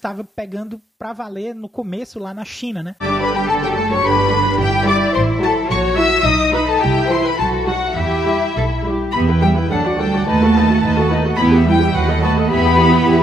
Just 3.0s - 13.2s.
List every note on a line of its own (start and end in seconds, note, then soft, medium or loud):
3.00 3.47 G1 medium
3.00 4.03 D4 soft
3.00 3.47 G4 medium
3.00 3.22 D5 medium
3.00 3.21 D6 medium
3.08 3.22 G3 soft
3.21 3.35 D3 soft
3.21 3.35 B4 medium
3.21 3.35 B5 medium
3.35 3.49 G3 soft
3.35 3.49 G4 medium
3.35 3.49 G5 medium
3.48 4.04 F#1 medium
3.48 3.62 D3 medium
3.48 4.04 A4 medium
3.48 3.63 A4 medium
3.48 3.54 A5 medium
3.63 3.77 F#3 soft
3.63 3.78 G4 medium
3.63 3.68 G5 medium
3.75 3.91 A3 soft
3.75 3.90 A4 medium
3.75 3.89 A5 medium
3.92 4.05 F#3 medium
3.92 4.05 C#5 medium
3.92 4.05 C#6 medium
4.04 4.58 G1 medium
4.04 4.17 D3 medium
4.04 4.58 D4 medium
4.04 4.31 G4 medium
4.04 4.60 B4 medium
4.04 4.59 B5 medium
4.18 4.31 G3 soft
4.31 4.45 D3 medium
4.31 4.59 D4 medium
4.46 4.59 G3 medium
4.58 5.03 G1 medium
4.58 5.70 E4 medium
4.58 4.86 G4 medium
4.58 4.87 G5 medium
4.86 5.07 G3 medium
4.86 5.08 E4 medium
4.86 5.14 D5 medium
4.86 4.96 D6 medium
5.13 5.58 A1 medium
5.13 5.21 C5 medium
5.13 5.23 C6 medium
5.41 5.62 F#3 medium
5.41 5.63 F#4 medium
5.41 5.69 A4 medium
5.41 5.51 A5 medium
5.70 6.14 A#1 medium
5.70 6.25 F#4 medium
5.70 5.97 C#5 medium
5.70 5.79 C#6 medium
5.97 6.18 F#3 medium
5.97 6.18 E4 medium
5.97 6.25 E5 medium
5.97 6.25 E6 medium
6.25 6.70 B1 medium
6.25 6.82 D#4 medium
6.25 6.54 D#5 medium
6.25 6.54 D#6 medium
6.53 6.74 F#3 medium
6.53 6.74 D#4 medium
6.53 6.59 B4 medium
6.53 6.68 B5 medium
6.66 6.81 A4 medium
6.66 6.83 A5 medium
6.79 7.27 C2 medium
6.79 7.39 E4 medium
6.79 7.09 G4 medium
6.79 7.11 G5 medium
7.08 7.32 E3 medium
7.08 7.32 E4 medium
7.08 7.24 C5 medium
7.13 7.26 C6 medium
7.24 7.39 B4 medium
7.24 7.40 B5 medium
7.39 7.85 B1 medium
7.39 7.96 F#4 medium
7.39 7.67 A4 medium
7.39 7.47 A5 medium
7.67 7.90 F#3 medium
7.67 7.90 D#4 medium
7.67 7.97 F#4 medium
7.67 7.96 F#5 medium
7.96 8.43 E2 medium
7.96 8.83 E4 medium
7.96 8.49 G4 medium
7.96 8.85 E5 medium
8.26 8.48 G3 medium
8.26 8.48 E4 medium
8.56 9.02 B1 medium
8.56 8.64 A4 medium
8.85 9.07 G3 medium
8.85 9.07 E4 medium
8.85 9.13 G4 soft
9.12 9.64 E2 medium
9.12 9.22 B3 medium
9.12 9.28 B3 soft
9.12 9.28 G4 soft
9.12 9.27 E5 soft
9.12 9.20 B5 medium
9.28 9.42 E4 soft
9.28 9.43 B4 soft
9.28 9.42 G5 medium
9.41 9.50 G3 medium
9.41 9.57 B3 soft
9.41 9.57 G4 medium
9.41 9.56 E5 soft
9.41 9.49 G5 medium
9.56 9.71 E4 soft
9.56 9.70 B4 medium
9.56 9.71 G5 soft
9.71 10.20 D2 medium
9.71 9.98 F#3 medium
9.71 9.84 D4 medium
9.71 9.84 A4 medium
9.71 9.79 F#5 medium
9.71 9.84 A5 medium
9.85 9.99 F#4 soft
9.85 9.99 D5 soft
9.85 9.99 F#5 soft
9.99 10.26 G3 medium
9.99 10.13 D4 soft
9.99 10.13 A4 soft
9.99 10.26 G5 medium
9.99 10.13 A5 soft
10.13 10.27 F#4 soft
10.13 10.27 D5 soft
10.13 10.28 F#5 medium
10.26 10.76 D#2 medium
10.26 11.09 A3 medium
10.26 10.40 D#4 soft
10.26 10.40 B4 medium
10.26 10.40 D#5 medium
10.26 11.09 A5 medium
10.42 10.55 F#4 soft
10.42 10.56 A4 soft
10.42 10.56 F#5 soft
10.55 10.69 D#4 soft
10.55 10.69 B4 soft
10.55 10.70 D#5 soft
10.69 10.83 F#4 medium
10.69 10.83 A4 soft
10.69 10.84 F#5 medium
10.83 11.33 D#2 medium
10.83 10.96 D#4 medium
10.83 10.96 B4 medium
10.83 10.97 D#5 medium
10.97 11.11 F#4 medium
10.97 11.11 A4 medium
10.97 11.13 F#5 soft
11.11 11.25 D#4 medium
11.11 11.25 B4 medium
11.11 11.26 D#5 soft
11.25 11.39 F#4 soft
11.25 11.39 A4 soft
11.25 11.40 F#5 medium
11.38 11.88 E2 medium
11.38 11.65 B3 medium
11.38 11.53 E4 medium
11.38 11.53 B4 medium
11.38 11.53 G5 medium
11.38 11.46 B5 medium
11.53 11.67 G4 medium
11.53 11.68 E5 medium
11.67 11.95 G3 medium
11.67 11.82 E4 medium
11.67 11.82 B4 medium
11.67 11.95 G5 medium
11.71 11.83 G5 medium
11.80 11.95 G4 medium
11.80 11.97 E5 medium
11.94 12.44 D#2 medium
11.94 12.24 F#3 medium
11.94 12.08 F#4 medium
11.94 12.08 B4 medium
11.94 12.09 D#5 soft
11.94 12.23 F#5 medium
12.09 12.23 A4 medium
12.09 12.24 D#5 medium
12.09 12.24 F#5 medium
12.23 12.51 A3 medium
12.23 12.37 F#4 medium
12.23 12.37 B4 medium
12.23 12.37 D#5 soft
12.23 12.31 A5 medium
12.37 12.51 A4 soft
12.37 12.51 D#5 medium
12.37 12.52 F#5 medium
12.50 13.00 E2 medium
12.50 13.23 B3 loud
12.50 12.63 E4 medium
12.50 12.63 G4 medium
12.50 12.65 E5 medium
12.50 13.23 B5 medium
12.64 12.77 E4 medium
12.64 12.77 G4 medium
12.64 12.79 G5 medium
12.78 12.90 E4 medium
12.78 12.90 G4 medium
12.78 12.93 E5 medium
12.91 13.04 E4 medium
12.91 13.04 G4 medium
12.91 13.07 G5 medium
13.05 13.23 E2 medium
13.05 13.17 E4 medium
13.05 13.17 G4 medium
13.05 13.20 E5 medium
13.18 13.23 E4 medium
13.18 13.23 G4 medium